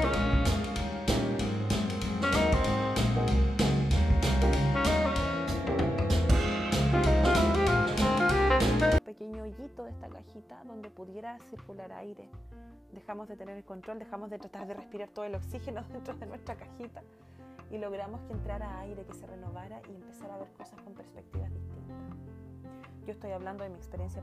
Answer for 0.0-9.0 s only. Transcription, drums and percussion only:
0.02 ride
0.13 kick, ride
0.33 kick
0.45 kick, snare, hi-hat pedal, ride
0.64 ride
0.76 kick, ride
1.07 kick, snare, hi-hat pedal, ride
1.39 kick, ride
1.70 kick, snare, hi-hat pedal, ride
1.90 ride
2.01 kick, ride
2.21 snare
2.32 kick, snare, hi-hat pedal, ride
2.52 kick, ride
2.64 kick, ride
2.96 kick, snare, hi-hat pedal, ride
3.27 kick, ride
3.59 kick, snare, hi-hat pedal, ride
3.91 kick, snare, ride
4.10 kick
4.22 snare, hi-hat pedal, ride
4.41 ride
4.53 kick, ride
4.84 kick, snare, hi-hat pedal, ride
5.16 kick, ride
5.47 floor tom, hi-hat pedal
5.67 floor tom
5.79 floor tom
5.98 floor tom
6.10 snare, hi-hat pedal
6.29 kick, crash
6.41 kick
6.72 kick, snare, hi-hat pedal, ride
7.03 kick, ride
7.23 snare
7.35 kick, snare, hi-hat pedal, ride
7.54 ride
7.66 kick, ride
7.86 snare
7.97 kick, snare, hi-hat pedal, ride
8.17 ride
8.29 kick, ride
8.60 kick, snare, hi-hat pedal, ride
8.79 ride
8.91 kick, ride

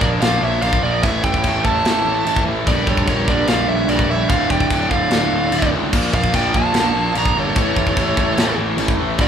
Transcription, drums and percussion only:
0.01 kick
0.22 snare, china
0.62 china
0.73 kick
1.03 kick, china
1.24 kick
1.34 kick
1.44 kick, china
1.65 kick
1.85 snare, china
2.27 china
2.36 kick
2.67 kick, china
2.87 kick
2.97 kick
3.07 kick, china
3.28 kick
3.48 snare, china
3.89 china
3.99 kick
4.29 kick, china
4.50 kick
4.60 kick
4.71 kick, china
4.91 kick
5.11 snare, china
5.52 china
5.62 kick
5.93 kick, crash, china
6.13 kick
6.24 kick
6.34 kick, china
6.54 kick
6.74 snare, china
7.15 china
7.25 kick
7.56 kick, china
7.76 kick
7.87 kick
7.97 kick, china
8.17 kick
8.38 snare, china
8.78 china
8.88 kick
9.18 kick, china

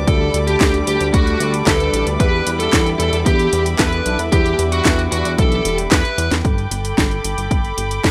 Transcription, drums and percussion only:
0.07 kick, closed hi-hat
0.34 closed hi-hat
0.48 closed hi-hat
0.61 kick, snare, clap, closed hi-hat
0.74 closed hi-hat
0.87 closed hi-hat
1.01 closed hi-hat
1.14 kick, closed hi-hat
1.27 closed hi-hat
1.40 closed hi-hat
1.54 closed hi-hat
1.67 kick, snare, clap, closed hi-hat
1.80 closed hi-hat
1.94 closed hi-hat
2.07 closed hi-hat
2.20 kick, closed hi-hat
2.47 closed hi-hat
2.60 closed hi-hat
2.73 kick, snare, clap, closed hi-hat
2.86 closed hi-hat
3.00 closed hi-hat
3.13 closed hi-hat
3.26 kick, closed hi-hat
3.39 closed hi-hat
3.53 closed hi-hat
3.66 closed hi-hat
3.79 kick, snare, clap, closed hi-hat
3.92 closed hi-hat
4.06 closed hi-hat
4.19 closed hi-hat
4.32 kick, closed hi-hat
4.46 closed hi-hat
4.59 closed hi-hat
4.72 closed hi-hat
4.85 kick, snare, clap, closed hi-hat
4.99 closed hi-hat
5.12 closed hi-hat
5.25 closed hi-hat
5.38 kick, closed hi-hat
5.52 closed hi-hat
5.65 closed hi-hat
5.78 closed hi-hat
5.92 kick, snare, clap, closed hi-hat
6.05 closed hi-hat
6.18 closed hi-hat
6.31 snare, closed hi-hat
6.45 kick, closed hi-hat
6.58 closed hi-hat
6.71 closed hi-hat
6.85 closed hi-hat
6.98 kick, snare, closed hi-hat
7.11 closed hi-hat
7.24 closed hi-hat
7.38 closed hi-hat
7.51 kick, closed hi-hat
7.64 closed hi-hat
7.78 closed hi-hat
7.91 closed hi-hat
8.04 kick, snare, closed hi-hat

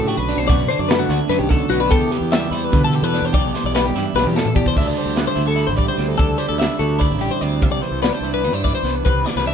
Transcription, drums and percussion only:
0.09 closed hi-hat
0.30 closed hi-hat
0.50 kick, closed hi-hat
0.70 closed hi-hat
0.90 snare, closed hi-hat
1.10 snare, closed hi-hat
1.31 closed hi-hat
1.51 kick, closed hi-hat
1.72 closed hi-hat
1.91 kick, closed hi-hat
2.12 closed hi-hat
2.32 snare, closed hi-hat
2.53 closed hi-hat
2.73 kick, closed hi-hat
2.93 closed hi-hat
3.14 snare, closed hi-hat
3.34 kick, closed hi-hat
3.55 snare, closed hi-hat
3.75 snare, closed hi-hat
3.96 snare, closed hi-hat
4.18 snare
4.27 high tom
4.38 snare
4.46 mid tom
4.56 kick
4.66 kick
4.76 kick, crash
4.95 closed hi-hat
5.16 snare, closed hi-hat
5.37 closed hi-hat
5.58 closed hi-hat
5.78 kick, closed hi-hat
5.99 snare, closed hi-hat
6.19 kick, closed hi-hat
6.40 closed hi-hat
6.61 snare, closed hi-hat
6.81 closed hi-hat
7.01 kick, closed hi-hat
7.22 closed hi-hat
7.42 closed hi-hat
7.62 kick, closed hi-hat
7.83 closed hi-hat
8.03 snare, closed hi-hat
8.24 closed hi-hat
8.44 closed hi-hat
8.64 kick, snare, closed hi-hat
8.86 snare, closed hi-hat
9.06 kick, closed hi-hat
9.27 snare
9.38 snare

